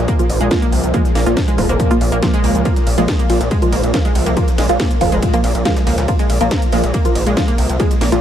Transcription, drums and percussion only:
0.08 kick, closed hi-hat
0.19 closed hi-hat
0.30 closed hi-hat, open hi-hat
0.41 closed hi-hat
0.51 kick, snare, closed hi-hat
0.62 closed hi-hat
0.72 closed hi-hat, open hi-hat
0.84 closed hi-hat
0.94 kick, closed hi-hat
1.05 snare, closed hi-hat
1.15 snare, closed hi-hat, open hi-hat
1.26 snare, closed hi-hat
1.37 kick, snare, closed hi-hat, open hi-hat
1.48 closed hi-hat
1.58 kick, closed hi-hat, open hi-hat
1.69 closed hi-hat
1.80 kick, closed hi-hat
1.91 closed hi-hat
2.01 closed hi-hat, open hi-hat
2.12 closed hi-hat
2.22 kick, snare, closed hi-hat
2.34 closed hi-hat
2.44 closed hi-hat, open hi-hat
2.55 closed hi-hat
2.65 kick, closed hi-hat, ride
2.76 snare, closed hi-hat, ride
2.87 closed hi-hat, open hi-hat, ride
2.98 closed hi-hat, ride
3.08 kick, snare, closed hi-hat, ride
3.19 closed hi-hat, ride
3.30 closed hi-hat, open hi-hat, ride
3.41 snare, closed hi-hat, ride
3.51 kick, closed hi-hat, ride
3.62 closed hi-hat, ride
3.72 closed hi-hat, open hi-hat, ride
3.84 closed hi-hat, ride
3.94 kick, snare, closed hi-hat, ride
4.05 closed hi-hat, ride
4.15 closed hi-hat, open hi-hat, ride
4.26 closed hi-hat, ride
4.37 kick, closed hi-hat, ride
4.48 snare, closed hi-hat, ride
4.58 snare, closed hi-hat, open hi-hat, ride
4.69 snare, closed hi-hat, ride
4.80 kick, snare, closed hi-hat, open hi-hat, ride
4.91 closed hi-hat, ride
5.01 kick, closed hi-hat, open hi-hat, ride
5.12 closed hi-hat, ride
5.22 kick, closed hi-hat, ride
5.34 closed hi-hat, ride
5.44 closed hi-hat, open hi-hat, ride
5.55 closed hi-hat, ride
5.65 kick, snare, closed hi-hat, ride
5.76 snare, closed hi-hat, ride
5.87 snare, closed hi-hat, open hi-hat, ride
5.98 snare, closed hi-hat, ride
6.08 kick, closed hi-hat, ride
6.19 snare, closed hi-hat, ride
6.30 closed hi-hat, open hi-hat, ride
6.41 closed hi-hat, ride
6.51 kick, snare, closed hi-hat, ride
6.62 closed hi-hat, ride
6.72 closed hi-hat, open hi-hat, ride
6.84 snare, closed hi-hat, ride
6.94 kick, closed hi-hat, ride
7.05 closed hi-hat, ride
7.15 closed hi-hat, open hi-hat, ride
7.27 closed hi-hat, ride
7.37 kick, snare, closed hi-hat, ride
7.48 closed hi-hat, ride
7.58 closed hi-hat, open hi-hat, ride
7.69 closed hi-hat, ride
7.80 kick, closed hi-hat, ride
7.91 snare, closed hi-hat, ride
8.01 snare, closed hi-hat, open hi-hat, ride
8.12 snare, closed hi-hat, ride

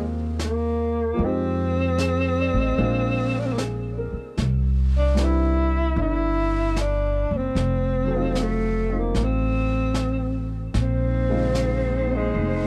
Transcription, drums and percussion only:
0.39 snare, hi-hat pedal
1.20 brush sweep
1.98 snare, hi-hat pedal
2.79 brush sweep
3.58 snare, hi-hat pedal
4.37 brush sweep, snare
5.17 snare, hi-hat pedal
5.96 brush sweep
6.77 snare, hi-hat pedal
7.56 brush sweep, snare
8.35 snare, hi-hat pedal
9.15 brush sweep, snare
9.94 snare, hi-hat pedal
10.74 brush sweep, snare
11.55 snare, hi-hat pedal
12.34 brush sweep

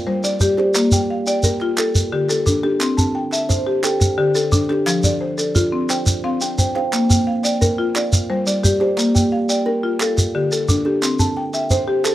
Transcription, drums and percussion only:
0.24 shekere
0.40 shekere
0.58 clap
0.75 clap, shekere
0.92 shekere
1.27 shekere
1.43 shekere
1.61 clap
1.77 clap, shekere
1.95 shekere
2.29 clap, shekere
2.47 shekere
2.81 clap, shekere
2.98 shekere
3.32 clap, shekere
3.50 shekere
3.84 clap, shekere
4.01 clap, shekere
4.35 shekere
4.52 shekere
4.70 clap
4.87 clap, shekere
5.04 shekere
5.38 clap, shekere
5.56 shekere
5.90 clap, shekere
6.07 clap, shekere
6.41 shekere
6.59 shekere
6.76 clap
6.93 clap, shekere
7.10 shekere
7.44 clap, shekere
7.62 shekere
7.96 clap, shekere
8.13 clap, shekere
8.47 shekere
8.64 shekere
8.81 clap
8.98 clap, shekere
9.16 shekere
9.49 shekere
10.00 clap, shekere
10.17 clap, shekere
10.52 shekere
10.69 shekere
11.03 clap, shekere
11.20 shekere
11.54 clap, shekere
11.70 shekere
12.05 clap, shekere

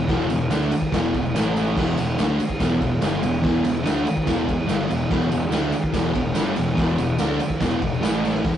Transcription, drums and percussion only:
0.08 kick, snare, ride
0.20 tambourine
0.30 ride, tambourine
0.41 tambourine
0.50 snare, ride, tambourine
0.71 ride, tambourine
0.82 kick, tambourine
0.93 kick, snare, ride, tambourine
1.05 tambourine
1.13 kick, ride, tambourine
1.25 tambourine
1.35 snare, ride, tambourine
1.56 ride, tambourine
1.67 tambourine
1.77 kick, snare, crash
1.87 tambourine
1.98 ride, tambourine
2.09 tambourine
2.19 snare, ride, tambourine
2.40 ride, tambourine
2.50 kick
2.60 kick, snare, ride, tambourine
2.81 kick, ride, tambourine
3.02 snare, ride, tambourine
3.23 ride, tambourine
3.34 tambourine
3.44 kick, snare, ride
3.54 tambourine
3.64 ride, tambourine
3.76 tambourine
3.85 snare, ride, tambourine
4.07 ride, tambourine
4.17 kick
4.27 kick, snare, ride, tambourine
4.48 kick, ride, tambourine
4.69 snare, ride, tambourine
4.90 ride, tambourine
5.01 tambourine
5.11 kick, snare, ride
5.22 tambourine
5.32 ride, tambourine
5.43 tambourine
5.52 snare, ride, tambourine
5.63 tambourine
5.72 ride, tambourine
5.84 kick
5.94 kick, snare, ride, tambourine
6.14 kick, ride, tambourine
6.35 snare, ride, tambourine
6.56 ride, tambourine
6.67 tambourine
6.77 kick, snare, ride, tambourine
6.89 tambourine
6.98 ride, tambourine
7.09 tambourine
7.18 snare, ride, tambourine
7.40 ride, tambourine
7.50 kick, tambourine
7.60 kick, snare, ride, tambourine
7.72 tambourine
7.82 kick, ride
7.94 tambourine
8.03 snare, ride, tambourine
8.15 tambourine
8.25 snare, tambourine
8.34 snare
8.44 kick, snare, ride, tambourine

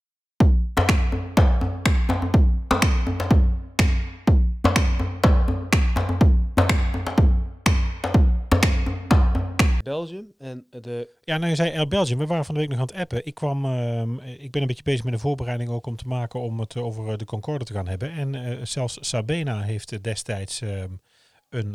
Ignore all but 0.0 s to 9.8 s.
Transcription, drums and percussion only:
0.40 kick
0.77 djembe slap, djembe tone, djembe bass
0.89 finger snap, kick
1.12 djembe tone
1.37 kick, djembe slap
1.61 djembe tone
1.85 finger snap, kick
2.09 djembe slap, djembe tone
2.22 djembe tone
2.34 kick
2.71 djembe slap, djembe tone, djembe bass
2.82 finger snap, kick
3.07 djembe tone
3.20 djembe slap
3.31 kick, djembe tone
3.79 finger snap, kick, djembe tone
4.27 kick
4.64 djembe slap, djembe tone, djembe bass
4.76 finger snap, kick
4.99 djembe tone
5.24 kick, djembe slap
5.48 djembe tone
5.73 finger snap, kick
5.96 djembe slap, djembe tone
6.09 djembe tone
6.21 kick
6.57 djembe slap, djembe tone, djembe bass
6.69 finger snap, kick
6.94 djembe tone
7.07 djembe slap
7.18 kick, djembe tone
7.66 finger snap, kick, djembe tone
8.04 djembe slap
8.14 kick
8.51 djembe slap, djembe tone, djembe bass
8.63 finger snap, kick
8.86 djembe tone
9.11 kick, djembe slap
9.35 djembe tone
9.59 finger snap, kick

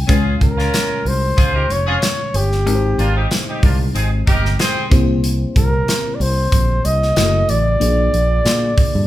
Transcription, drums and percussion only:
0.09 kick, closed hi-hat
0.41 kick, closed hi-hat
0.59 snare
0.74 snare, closed hi-hat
1.06 open hi-hat
1.38 kick, closed hi-hat
1.70 closed hi-hat
2.02 snare, closed hi-hat
2.34 closed hi-hat
2.52 snare
2.67 closed hi-hat
2.99 closed hi-hat
3.31 snare, closed hi-hat
3.63 kick, open hi-hat
3.96 closed hi-hat
4.27 kick, closed hi-hat
4.45 snare
4.59 snare, closed hi-hat
4.92 kick, closed hi-hat
5.24 closed hi-hat
5.56 kick, closed hi-hat
5.88 snare, closed hi-hat
6.21 open hi-hat
6.52 kick, closed hi-hat
6.85 closed hi-hat
7.03 snare
7.16 snare, closed hi-hat
7.49 closed hi-hat
7.81 closed hi-hat
8.14 closed hi-hat
8.46 snare, closed hi-hat
8.78 kick, open hi-hat

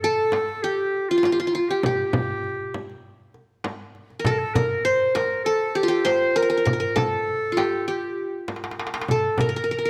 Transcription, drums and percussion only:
0.04 darbuka ka
0.32 darbuka tek, frame drum
0.49 darbuka ka
0.94 darbuka ka
1.23 darbuka tek, frame drum
1.54 darbuka ka
1.69 darbuka ka
1.83 frame drum, darbuka dum
2.13 frame drum, darbuka dum
2.44 darbuka ka
2.74 frame drum
2.89 darbuka ka
3.34 darbuka ka
3.64 darbuka tek, frame drum
3.95 darbuka ka
4.10 darbuka ka
4.25 frame drum, darbuka dum
4.55 frame drum, darbuka dum
4.86 darbuka ka
5.16 darbuka tek, frame drum
5.31 darbuka ka
5.76 darbuka ka
6.06 darbuka tek, frame drum
6.37 darbuka ka
6.52 darbuka ka
6.66 frame drum, darbuka dum
6.96 frame drum, darbuka dum
7.12 darbuka ka
7.27 darbuka ka
7.57 darbuka tek, frame drum
7.73 darbuka ka
8.48 darbuka tek, frame drum
8.56 darbuka ka
8.64 darbuka tek
8.71 darbuka ka
8.79 darbuka tek
8.87 darbuka ka
8.94 darbuka tek
9.02 darbuka ka
9.08 frame drum, darbuka dum
9.38 frame drum, darbuka dum
9.70 darbuka ka

